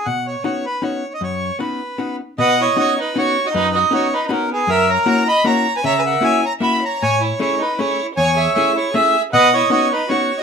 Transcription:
0.06 B2 F#5
0.27 C#5
0.44 B3 C#4 D#4 F#4 C#5
0.66 B4
0.82 B3 C#4 D#4 F#4 C#5
1.14 D#5
1.21 F#2 C#5
1.59 B3 C#4 D#4 F#4 B4
1.98 B3 C#4 D#4 F#4
2.38 B2 B4 D#5 F#5
2.61 E4 C#5
2.76 B3 C#4 D#4 F#4 C#5
2.98 D#4 B4
3.16 B3 C#4 D#4 F#4 C#5
3.45 F#4 D#5
3.53 F#2 D#4 B4
3.75 F#4 D#5
3.91 B3 C#4 D#4 F#4 C#5
4.13 D#4 B4
4.25 D#4 B4
4.29 B3 C#4 D#4 F#4 A#4
4.52 B3 G#4
4.67 F#2 A#4 E5
4.90 C#5 A#5
5.06 A#3 C#4 E4 F#4 C#5 A#5
5.28 D#5 B5
5.44 A#3 C#4 E4 F#4 C#5 A#5
5.76 B4 G#5
5.84 C#3 C#5 E5 A#5
5.98 B4 G#5
6.06 A#4 F#5
6.21 A#3 C#4 E4 F#4 C#5 G#5
6.44 C#5 A#5
6.60 A#3 C#4 E4 F#4 E5 B5
6.83 C#5 A#5
7.00 A2 C#5 G#5
7.21 E4 C#5
7.39 A3 C#4 E4 G#4 C#5
7.60 D#4 B4
7.78 A3 C#4 E4 G#4 C#5
8.15 E2 C#5 G#5
8.37 G#4 E5
8.54 A3 C#4 E4 G#4 E5
8.76 E4 C#5
8.93 A3 C#4 E4 G#4 E5
9.33 B2 B4 D#5 F#5
9.54 E4 C#5
9.70 B3 C#4 D#4 F#4 C#5
9.92 D#4 B4
10.09 B3 C#4 D#4 F#4 C#5
10.38 D#5

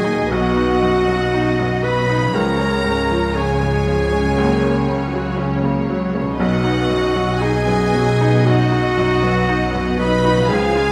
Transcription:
Already playing: D#2 A#2 D#3 F#3 D#4 G#4 A#4 D#5 G#5
0.04 A#3 D#4
0.13 B2
0.17 F#3
0.22 D#4
0.26 B1 F#4 B4 F#5
0.30 B1 B2 F#3 B3
0.57 B3 D#4
0.82 F#2 D#4
1.08 F#3 F#4
1.34 D#4
1.59 F#2 B3
1.84 F#3 B4 B5
2.09 B3 D#4
2.17 C#3
2.22 F3
2.26 C#4
2.31 C#2 C#3 G#4 A#4
2.35 C#2 F3 G#3 C#5 A#5
2.59 G#3 C#4
2.84 G#2 C#4
3.10 F3 F4
3.36 C#4 G#4 G#5
3.61 G#2 G#3
3.87 F3
4.12 G#3 C#4
4.19 C#3
4.24 F#3
4.28 C#4
4.33 A#4
4.37 C#2 F#3 A#3
4.63 A#3 C#4
4.87 C#3 C#4
5.13 F#3 F#4
5.37 C#4
5.63 C#3 A#3
5.89 F#3
6.14 A#3 C#4
6.22 B2
6.26 F#3
6.31 D#4
6.35 B4 D#5
6.39 B1 B2 F#3 B3 F#4 F#5
6.64 B3 D#4
6.90 F#2 D#4
7.15 F#3 F#4
7.41 D#4 G#4 G#5
7.67 F#2 B3
7.94 F#3
8.19 B3 D#4
8.46 F#2 D#4 F#4 F#5
8.72 D#4 F#4
8.97 F#2 D#4
9.22 F#3 B3
9.49 F#3 D#4
9.74 F#2 B3
9.99 F#3 D#4 B4 B5
10.24 D#4 F#4
10.32 C#3
10.37 F3
10.41 F4
10.45 G#4 F5
10.50 C#2 C#3 F3 G#3 G#5
10.76 G#3 F4

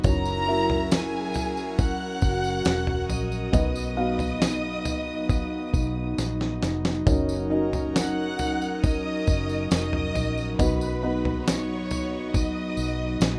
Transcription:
Already playing: F#3
0.04 F#1 C#4 E4 F#4 A#4 C#5 A#5, kick, floor tom, tambourine
0.26 tambourine
0.48 C#4 E4 F#4 A#4 E5
0.70 floor tom
0.91 G#4 G#5, snare, tambourine
1.34 C#2, floor tom, tambourine
1.57 tambourine
1.79 F#4 F#5 F#6, kick, floor tom, tambourine
2.22 F#1, kick, tambourine
2.44 tambourine
2.65 E1, snare, tambourine
2.87 floor tom
3.09 A#1 D#5 D#6, floor tom, tambourine
3.32 tambourine
3.52 B1 B2 F#3 B3 D#4 F#4 B4 D#5, kick, floor tom, tambourine
3.76 tambourine
3.97 B3 D#4 F#4 B4 F5
4.19 floor tom, tambourine
4.42 snare, tambourine
4.85 floor tom, tambourine
5.29 kick, floor tom, tambourine
5.74 B1, kick, tambourine
6.18 A#1, snare, tambourine
6.41 snare
6.62 F1, snare, tambourine
6.85 snare, tambourine
7.06 F#1 C#4 D#4 F#4 A#4 C#5, kick, floor tom, tambourine
7.29 tambourine
7.50 C#4 D#4 F#4 A#4 D#5
7.73 floor tom, tambourine
7.96 F#5 F#6, snare, tambourine
8.39 floor tom, tambourine
8.62 tambourine
8.83 D#5 D#6, kick, floor tom, tambourine
9.27 F#1, kick, tambourine
9.49 tambourine
9.71 F1 D#5 D#6, snare, tambourine
9.93 floor tom
10.15 A#1, floor tom, tambourine
10.37 tambourine
10.59 B1 B2 B3 D#4 F#4 B4 D#5 B5, kick, floor tom, tambourine
10.81 tambourine
11.03 B3 D#4 F#4 B4 D#5
11.25 floor tom
11.47 C#5 C#6, snare, tambourine
11.91 floor tom, tambourine
12.34 D#5 D#6, kick, floor tom, tambourine
12.77 B1, tambourine
13.20 A#1, snare, tambourine

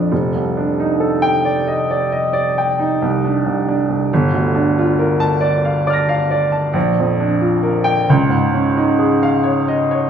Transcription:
Already playing: F2 D4 F4 D5 F5
0.12 F1
0.35 C2
0.57 D4
0.80 D#4
1.00 A4
1.22 G5
1.45 D5
1.67 D#5
1.90 D5
2.12 D#5
2.33 D5
2.58 G5
2.79 D#4
3.02 C2
3.24 D4
3.46 C2
3.68 D4
3.89 C2
4.13 G1
4.32 D2
4.55 D4
4.78 F4
4.99 A#4
5.20 A5
5.41 D5
5.65 F5
5.87 D5 D6 F6
5.93 A#6
6.09 F5
6.31 D5
6.52 A5
6.73 A#1
7.00 F2
7.20 D4
7.41 F4
7.63 A#4
7.84 G5
8.10 C#2
8.29 G#2
8.53 C#4
8.77 D#4
8.99 G#4
9.23 F5
9.44 C#5
9.68 D#5
9.91 C#5

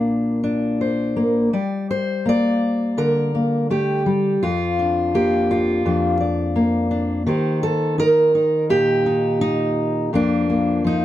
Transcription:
Already playing: A#2 A#3 D4 F4 A#4
0.44 D4
0.81 C5
1.16 A#3
1.53 G3 D5
1.91 C5
2.26 A#3 D5
2.97 D3 A#4
3.35 A#3
3.70 A3 G4
4.06 G3
4.43 F2 F4
4.79 D4
5.14 A#3 G4
5.51 F4
5.85 F2 D4
6.20 D5
6.56 A#3
6.91 D4
7.26 D#3 D#4 G4 C5
7.63 A4
7.98 D#4 A#4
8.35 D#4
8.70 A#2 G4
9.06 D#4
9.41 D#4
10.13 F2 F3 A#3 D4
10.50 A#3
10.84 F3 D#4

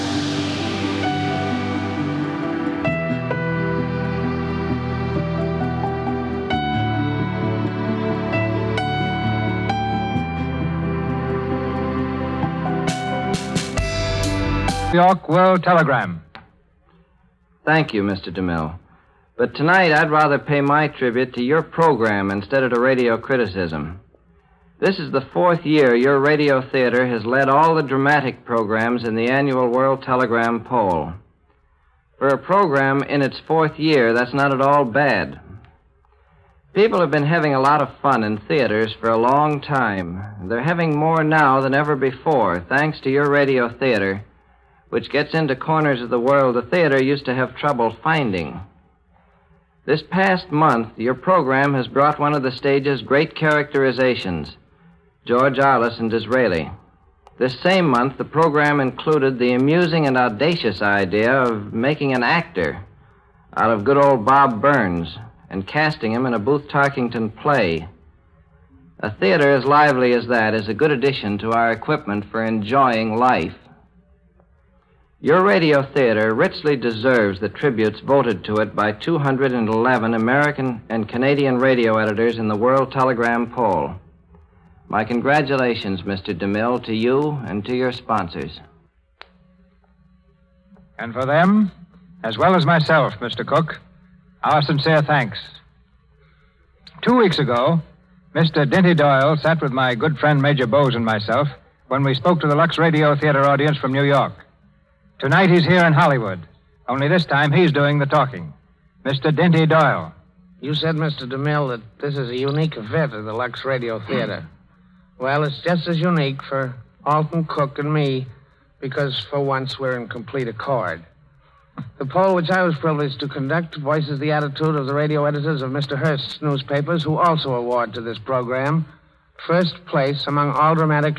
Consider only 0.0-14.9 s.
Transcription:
Already playing: G2 D3 E3 B3 D4 G4 G5, downlifter
0.14 D3
0.37 D4
0.60 E4
0.83 D4
1.03 D3 F#5
1.29 E5
1.51 B3
1.74 D4
1.97 D3
2.19 D4
2.42 E4
2.64 D4
2.84 E2 G3 G4 E5
3.09 B2
3.31 E3 B4
3.56 G3
3.78 B2
4.00 G3
4.23 B3
4.46 G3
4.70 B2
4.92 G4
5.16 E3 D5
5.37 G3 E5
5.60 B2 F#5
5.83 G3 G5
6.06 B3 G5
6.29 G3
6.50 D2 D3 F#3 E4 F#5
6.74 A2
6.96 D3
7.19 F#3
7.42 A2
7.64 F#3
7.88 A3
8.10 F#3
8.33 A2 E5
8.56 A4
8.78 D3 F#5
9.00 F#3
9.23 A2
9.47 F#3
9.69 A3 G5
9.92 F#3
10.14 E2 E3 G3 C4, swell
10.38 C3
10.61 E3
10.83 G3
11.05 C3
11.28 G3
11.51 C4
11.73 G3
11.96 C3
12.20 C5
12.43 E3 G5
12.65 G3 F#5
12.87 C3 E5 F#5, snare
13.11 G3 C5
13.33 C4, snare
13.56 G3, snare
13.77 G1 G3 D4 E4 B4 E5, kick, crash, tambourine, impact
14.23 D4, closed hi-hat, tambourine
14.46 F#1
14.68 B4 G5, snare, closed hi-hat, tambourine

